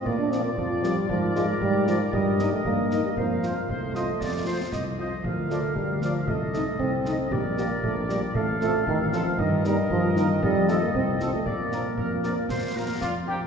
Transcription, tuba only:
X:1
M:2/4
L:1/8
Q:1/4=116
K:Bb
V:1 name="Tuba" clef=bass
B,,2 F,,2 | _A,,2 A,,2 | G,,2 G,,2 | F,,2 C,,2 |
F,,2 C,,2 | D,,2 D,,2 | C,,2 C,,2 | B,,,2 B,,,2 |
A,,,2 A,,,2 | G,,2 G,,2 | F,,2 C,,2 | B,,2 F,,2 |
B,,2 F,,2 |]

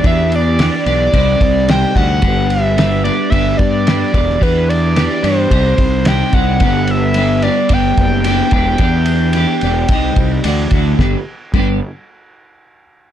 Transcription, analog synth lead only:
X:1
M:4/4
L:1/8
Q:1/4=110
K:G
V:1 name="Analog synth lead"
e d2 d3 g f- | f e2 d e d3 | B d2 c3 g f- | f e2 d g4- |
g6 z2 | z8 |]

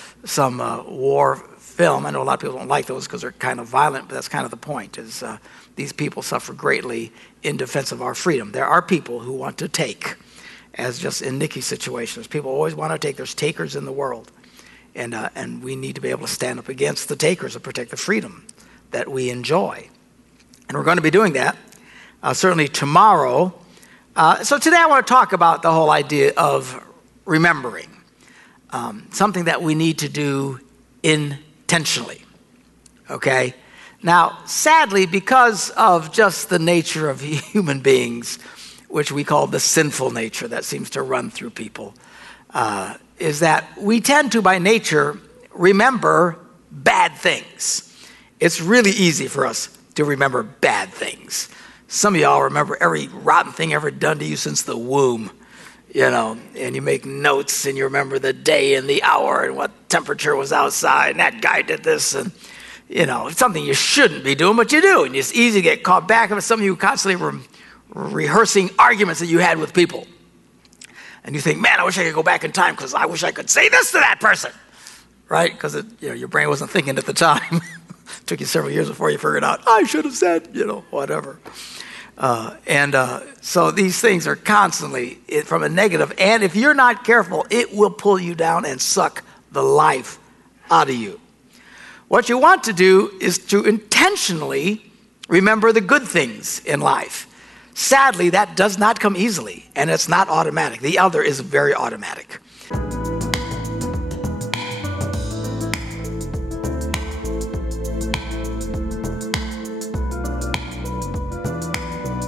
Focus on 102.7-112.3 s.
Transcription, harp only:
X:1
M:4/4
L:1/16
Q:"Swing 16ths" 1/4=100
K:Am
V:1 name="Harp"
^G, B, z B, B,3 B, z2 G,2 B,2 D D | A, E C E3 A z A E C z A,2 A z | A z2 A, A, E3 A A, A,2 A,2 A z | B, F D F3 B z B F D z B,2 B z |]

